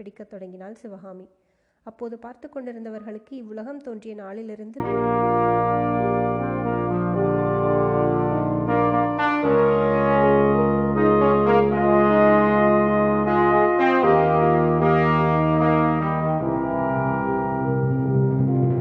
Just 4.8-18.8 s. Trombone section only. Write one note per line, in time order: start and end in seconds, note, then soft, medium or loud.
4.84 6.34 A#3 loud
6.39 6.64 C4 medium
6.64 6.88 A#3 medium
6.90 7.13 F3 medium
7.14 8.67 D3 medium
8.66 8.90 A#3 loud
8.92 9.03 A#3 loud
9.18 9.41 D4 loud
9.44 10.95 C#4 loud
10.95 11.07 D#4 loud
11.20 11.31 C#4 loud
11.46 11.57 A#3 loud
11.71 13.21 G#3 loud
13.26 13.49 G#3 loud
13.52 13.63 G#3 loud
13.78 14.01 C4 loud
14.03 14.79 A#3 loud
14.80 15.55 A#3 loud
15.59 15.97 A#3 loud
16.00 16.19 G3 medium
16.21 16.40 D#3 medium
16.41 18.42 E3 medium